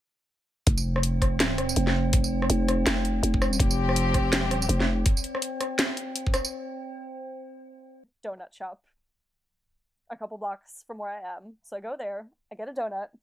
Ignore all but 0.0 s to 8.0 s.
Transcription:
0.67 F1 C4, kick, closed hi-hat
0.78 tambourine
0.96 cross-stick
1.03 closed hi-hat
1.22 kick, cross-stick, closed hi-hat
1.40 snare, closed hi-hat
1.58 cross-stick, closed hi-hat
1.69 tambourine
1.76 F1, closed hi-hat
1.87 snare
2.13 kick, closed hi-hat
2.24 tambourine
2.42 cross-stick
2.50 F1, closed hi-hat
2.68 cross-stick, closed hi-hat
2.86 F1, snare, closed hi-hat
3.05 closed hi-hat
3.23 F1, closed hi-hat
3.34 kick
3.42 cross-stick, tambourine
3.53 tambourine
3.59 F1 F3 C4 G4, kick, closed hi-hat
3.71 tambourine
3.89 cross-stick
3.96 closed hi-hat
4.14 kick, cross-stick, closed hi-hat
4.33 E1, snare, closed hi-hat
4.51 cross-stick, closed hi-hat
4.58 D#1
4.62 tambourine
4.69 F1, closed hi-hat
4.80 snare
5.06 kick, closed hi-hat
5.17 tambourine
5.24 closed hi-hat
5.35 cross-stick
5.42 closed hi-hat
5.61 cross-stick, closed hi-hat
5.79 snare, closed hi-hat
5.97 closed hi-hat
6.16 closed hi-hat
6.27 kick
6.34 cross-stick, closed hi-hat, tambourine
6.45 tambourine

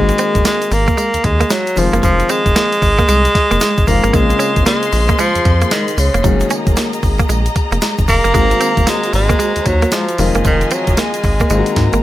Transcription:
Already playing: G#1 D#3 G#3 A#3 C4 F#4
0.09 muted clean electric guitar stroke, closed hi-hat, shaker
0.18 C4, closed hi-hat, tambourine, shaker
0.35 F#1, kick, closed hi-hat, shaker
0.45 G#3 A#3, snare, closed hi-hat, tambourine, shaker
0.62 closed hi-hat, shaker
0.71 G#1 A#3, muted clean electric guitar stroke, open hi-hat, shaker
0.88 A#3, kick, closed hi-hat, shaker
0.97 G#3, closed hi-hat, tambourine, shaker
1.14 D#2, closed hi-hat, shaker
1.24 D#2 G#3, muted clean electric guitar stroke, kick, closed hi-hat, tambourine
1.40 A#3, closed hi-hat, shaker
1.50 F#3 G#3, snare, closed hi-hat, tambourine, shaker
1.67 closed hi-hat, shaker
1.76 F1 D#3 F3 G#3 C4 F4, muted clean electric guitar stroke, open hi-hat, tambourine, shaker
1.93 F#1 A#3, closed hi-hat, shaker
2.03 F1 F3, kick, closed hi-hat, tambourine, shaker
2.19 muted clean electric guitar stroke, closed hi-hat, shaker
2.29 G#3 C4, closed hi-hat, tambourine, shaker
2.46 F1, kick, closed hi-hat, shaker
2.56 A#3, snare, closed hi-hat, tambourine, shaker
2.72 closed hi-hat, shaker
2.82 G#1, muted clean electric guitar stroke, kick, open hi-hat, shaker
2.99 A#3, kick, closed hi-hat, shaker
3.08 C2 G#3, closed hi-hat, tambourine, shaker
3.25 closed hi-hat, shaker
3.35 muted clean electric guitar stroke, kick, snare, closed hi-hat, tambourine
3.51 F1 A#3, closed hi-hat, shaker
3.60 G#3, snare, closed hi-hat, tambourine, shaker
3.77 G#1, kick, closed hi-hat, shaker
3.87 F#1 D#3 F3 G#3 A#3 C4 F4, muted clean electric guitar stroke, kick, open hi-hat, tambourine, shaker
4.04 G#1 A#3, closed hi-hat, shaker
4.13 A#1 C#3 G#3 A#3 C4 F4 G#4 C5 C6, kick, closed hi-hat, tambourine, shaker
4.30 muted clean electric guitar stroke, closed hi-hat, shaker
4.39 C#4, closed hi-hat, tambourine, shaker
4.56 G#1, kick, closed hi-hat, shaker
4.66 G#3 A#3, snare, closed hi-hat, tambourine, shaker
4.83 closed hi-hat, shaker
4.92 A#1, muted clean electric guitar stroke, open hi-hat, shaker
5.09 A#3, kick, closed hi-hat, shaker
5.18 F3 G#3, closed hi-hat, tambourine, shaker
5.35 F2, closed hi-hat, shaker
5.45 F2, muted clean electric guitar stroke, kick, closed hi-hat, tambourine
5.61 A#3, closed hi-hat, shaker
5.71 D#3 G#3, snare, closed hi-hat, tambourine, shaker
5.88 closed hi-hat, shaker
5.98 C#2 C#3, muted clean electric guitar stroke, open hi-hat, tambourine, shaker
6.14 F1 A#3, closed hi-hat, shaker
6.24 F#1 D#3 F#3 G#3 A3 C#4 F#4 D#5 A#5, kick, closed hi-hat, tambourine, shaker
6.31 A#3
6.40 muted clean electric guitar stroke, closed hi-hat, shaker
6.50 C#4, closed hi-hat, tambourine, shaker
6.67 F#1, kick, closed hi-hat, shaker
6.76 A#3, snare, closed hi-hat, tambourine, shaker
6.93 closed hi-hat, shaker
7.03 G#1, muted clean electric guitar stroke, kick, open hi-hat, shaker
7.19 A#3, kick, closed hi-hat, shaker
7.29 A#1 G#3, closed hi-hat, tambourine, shaker
7.46 closed hi-hat, shaker
7.56 muted clean electric guitar stroke, kick, closed hi-hat, tambourine
7.72 F1 A#3, closed hi-hat, shaker
7.81 G#3, snare, closed hi-hat, tambourine, shaker
7.98 F#1, kick, closed hi-hat, shaker
8.08 F1 A#3, muted clean electric guitar stroke, kick, open hi-hat, tambourine, shaker
8.24 F#1 A#3, closed hi-hat, shaker
8.34 G#1 D#3 G#3 A#3 C4 F#4 C5, kick, closed hi-hat, tambourine, shaker
8.51 muted clean electric guitar stroke, closed hi-hat, shaker
8.61 C4, closed hi-hat, tambourine, shaker
8.77 F#1, kick, closed hi-hat, shaker
8.87 G#3 A#3, snare, closed hi-hat, tambourine, shaker
9.03 closed hi-hat, shaker
9.13 G#1 G#3, muted clean electric guitar stroke, open hi-hat, shaker
9.29 A#3, kick, closed hi-hat, shaker
9.39 G#3, closed hi-hat, tambourine, shaker
9.56 D#2, closed hi-hat, shaker
9.66 D#2 F#3, muted clean electric guitar stroke, kick, closed hi-hat, tambourine
9.82 A#3, closed hi-hat, shaker
9.92 F3 G#3, snare, closed hi-hat, tambourine, shaker
10.08 closed hi-hat, shaker
10.18 F1 D#3 F3 G#3 C4 F4 D#5 G#5, muted clean electric guitar stroke, open hi-hat, tambourine, shaker
10.35 F#1 A#3, closed hi-hat, shaker
10.45 F1 D#3 F3, kick, closed hi-hat, tambourine, shaker
10.61 muted clean electric guitar stroke, closed hi-hat, shaker
10.71 F#3 C4, closed hi-hat, tambourine, shaker
10.87 F1, kick, closed hi-hat, shaker
10.97 G#3 A#3, snare, closed hi-hat, tambourine, shaker
11.14 closed hi-hat, shaker
11.24 G#1, muted clean electric guitar stroke, kick, open hi-hat, shaker
11.40 A#3, kick, closed hi-hat, shaker
11.50 G#1 D#3 G#3 A#3 C4 F4 F#4 C5 A#5, closed hi-hat, tambourine, shaker
11.59 F#4
11.66 closed hi-hat, shaker
11.76 G#2, muted clean electric guitar stroke, kick, snare, closed hi-hat, tambourine
11.93 G#1 A#3, closed hi-hat, shaker

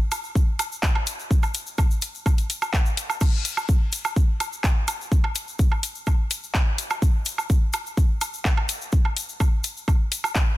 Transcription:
0.12 closed hi-hat, low woodblock, shaker
0.24 shaker
0.35 kick, shaker
0.59 closed hi-hat, low woodblock, shaker
0.72 shaker
0.83 kick, clap, shaker
0.95 low woodblock
1.07 closed hi-hat, shaker
1.19 shaker
1.31 kick, shaker
1.43 low woodblock, shaker
1.54 closed hi-hat, shaker
1.66 shaker
1.78 kick, low woodblock, shaker
1.91 shaker
2.02 closed hi-hat, shaker
2.15 shaker
2.26 kick, low woodblock, shaker
2.38 closed hi-hat, shaker
2.50 closed hi-hat, shaker
2.62 low woodblock, shaker
2.74 kick, clap, shaker
2.86 shaker
2.97 closed hi-hat, shaker
3.10 low woodblock, shaker
3.21 kick, crash, low woodblock, shaker
3.45 closed hi-hat, shaker
3.57 low woodblock, shaker
3.69 kick, shaker
3.92 closed hi-hat, shaker
4.05 low woodblock, shaker
4.16 kick, shaker
4.40 closed hi-hat, low woodblock, shaker
4.53 shaker
4.64 kick, clap, shaker
4.88 closed hi-hat, low woodblock, shaker
5.01 shaker
5.12 kick, shaker
5.24 low woodblock
5.35 closed hi-hat, shaker
5.48 shaker
5.59 kick, shaker
5.72 low woodblock
5.83 closed hi-hat, shaker
5.95 shaker
6.07 kick, low woodblock, shaker
6.31 closed hi-hat, shaker
6.44 shaker
6.54 kick, clap, low woodblock, shaker
6.78 closed hi-hat, shaker
6.90 low woodblock, shaker
7.02 kick, shaker
7.25 closed hi-hat, shaker
7.38 low woodblock, shaker
7.50 kick, shaker
7.73 closed hi-hat, low woodblock, shaker
7.86 shaker
7.97 kick, shaker
8.21 closed hi-hat, low woodblock, shaker
8.34 shaker
8.45 kick, clap, shaker
8.57 low woodblock
8.69 closed hi-hat, shaker
8.81 shaker
8.92 kick, shaker
9.05 low woodblock
9.17 closed hi-hat, shaker
9.29 shaker
9.40 kick, low woodblock, shaker
9.64 closed hi-hat, shaker
9.77 shaker
9.88 kick, low woodblock, shaker
10.12 closed hi-hat, shaker
10.24 low woodblock, shaker
10.35 kick, clap, shaker

